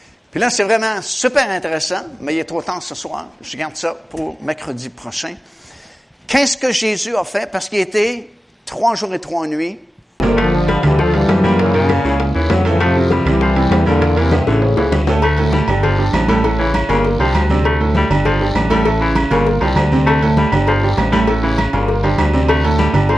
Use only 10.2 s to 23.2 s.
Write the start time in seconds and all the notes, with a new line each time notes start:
Already playing: G1
10.22 A#2 A#3 A#4, high bongo, low timbale, short guiro
10.27 D3
10.37 D3 A3, high bongo, high conga, high timbale, long guiro, claves
10.41 F3
10.53 D3 D4 F4, high conga
10.68 G3, high bongo, high conga, high timbale, low timbale, short guiro
10.83 D2 D3 E3 G3 D4 F4, high bongo, high conga, low conga, high timbale, short guiro, claves
10.98 F3 A3, high bongo, high conga, low conga, long guiro
11.14 D3 E3 G3 D4 F5, high bongo, high conga, high timbale
11.28 F#2, high bongo, low bongo, high conga, high timbale, low timbale, short guiro, claves
11.43 A#2 G3 A#3 A#4, high bongo, high conga, short guiro
11.59 A#2 C#3 E3 A#3 A#4, high bongo, high conga, high timbale, long guiro
11.74 A#2 C#3 D#3 A#3 A#4, high conga, high timbale
11.89 high bongo, high conga, high timbale, low timbale, short guiro, claves
12.04 C#2 C#3 C#4 E4, high bongo, high conga, short guiro
12.20 high bongo, high conga, high timbale, long guiro
12.35 D#2 C#3 E3 C#4 E4, high bongo, high conga
12.50 F2 C#3 F#3, high bongo, low bongo, high conga, high timbale, low timbale, short guiro, claves
12.65 A2 C#3 E3 A3 A4, high bongo, high timbale, short guiro
12.80 C3 F3 A3, high bongo, high conga, high timbale, long guiro, claves
12.96 C3 C4 E4, high conga
13.11 G3, high bongo, high conga, high timbale, low timbale, short guiro
13.25 C2 C3 E3 G3 C4 E4, high bongo, high conga, low conga, high timbale, short guiro, claves
13.41 F3, high bongo, long guiro
13.57 C3 C4 E4, high bongo, high conga, high timbale
13.71 E2, high bongo, low bongo, high conga, high timbale, low timbale, short guiro, claves
13.86 A#2 D3 G3 A#3 A#4, high bongo, high conga, short guiro
14.01 A#2 A#3 A#4, high bongo, high conga, high timbale, long guiro
14.16 A#2 C3 E3 A#3 A#4, high conga, high timbale
14.31 G2 C3, high bongo, high conga, high timbale, short guiro, claves
14.47 A1 A2 C#3 D3 E3 C#4 E4, high bongo, high conga, short guiro
14.62 high conga, low timbale, long guiro
14.77 C#2 C#3 E3 C#4 E4, low bongo, high conga, low timbale
14.92 D2, low bongo, high conga, low timbale, short guiro, claves
15.07 A2 A3 A4, low bongo, low timbale, short guiro
15.22 A3, cowbell, high conga, low agogo, long guiro, claves
15.37 A2 A3 A4, high conga, low agogo
15.52 G3, cowbell, high conga, low timbale, short guiro
15.67 G1 D3 D4 G4, high conga, low conga, low agogo, short guiro, claves
15.83 F3, cowbell, high conga, low conga, low agogo, long guiro
15.98 D3 D4 G4, high conga
16.13 A1, cowbell, high conga, low timbale, low agogo, short guiro, claves
16.28 A2 G3 A3 A4, cowbell, high conga, low agogo, short guiro
16.44 A2 A3 A4, cowbell, high conga, low agogo, long guiro
16.58 C#3 E3 C#4 E4, high conga
16.74 cowbell, high conga, low timbale, low agogo, short guiro, claves
16.89 G1 A#2 C#3 A#3 A#4, cowbell, high conga, low agogo, short guiro
17.04 cowbell, high conga, long guiro
17.19 C2 D3 F3 D4 G4, high conga, low agogo
17.34 D2, cowbell, high conga, low timbale, low agogo, short guiro, claves
17.49 C3 C4 D4, high conga, short guiro
17.64 A3, cowbell, high conga, low agogo, long guiro, claves
17.80 A2 A3 A4, high conga, low agogo
17.94 G3, cowbell, high conga, low timbale, short guiro
18.10 G1 D3 D4 G4, high conga, low conga, low agogo, short guiro, claves
18.25 F3, cowbell, high conga, low conga, low agogo, long guiro
18.40 D3 D4 G4, high conga
18.55 A1, cowbell, high conga, low timbale, low agogo, short guiro, claves
18.70 A2 G3 A3 A4, cowbell, high conga, low agogo, short guiro
18.85 A2 A3 A4, cowbell, low agogo, long guiro
19.00 C#3 E3 C#4 E4, high conga
19.15 cowbell, high conga, low timbale, low agogo, short guiro, claves
19.30 G1 A#2 C#3 A#3 A#4, cowbell, high conga, low agogo, short guiro
19.47 cowbell, high conga, long guiro
19.61 C2 D3 F3 D4 G4, high conga, low agogo
19.76 D2, cowbell, high conga, low timbale, low agogo, short guiro, claves
19.92 C3 C4 D4, high conga, short guiro
20.06 A3, cowbell, low agogo, long guiro, claves
20.22 A2 A3 A4, high conga, low agogo
20.37 G3, cowbell, high conga, low timbale, short guiro
20.52 G1 D3 D4 G4, high conga, low conga, low agogo, short guiro, claves
20.67 F3, cowbell, high conga, low agogo, long guiro
20.83 D3 D4 G4, high conga
20.97 A1, cowbell, high conga, low timbale, low agogo, short guiro, claves
21.12 A2 G3 A3 A4, cowbell, high conga, low agogo, short guiro
21.27 A2 A3 A4, cowbell, high conga, low agogo, long guiro
21.43 C#3 E3 C#4 E4, high conga
21.58 cowbell, high conga, low timbale, low agogo, short guiro, claves
21.73 G1 A#2 C#3 A#3 A#4, cowbell, high conga, low agogo, short guiro
21.88 cowbell, high conga, long guiro
22.03 D3 F3 D4 G4, high conga, low agogo
22.18 D2, cowbell, high conga, low timbale, low agogo, short guiro, claves
22.33 C3 C4 D4, short guiro
22.49 A3, cowbell, high conga, low agogo, long guiro, claves
22.64 A2 A3 A4, high conga, low agogo
22.79 G3, cowbell, high conga, low timbale, short guiro
22.93 G1 D3 D4 G4, high conga, low conga, low agogo, short guiro, claves
23.09 F3, cowbell, high conga, low agogo, long guiro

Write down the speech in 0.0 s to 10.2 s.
Puis là, c'est vraiment super intéressant, mais il est trop tard ce soir. Je garde ça pour mercredi prochain. Qu'est-ce que Jésus a fait? Parce qu'il était trois jours et trois nuits,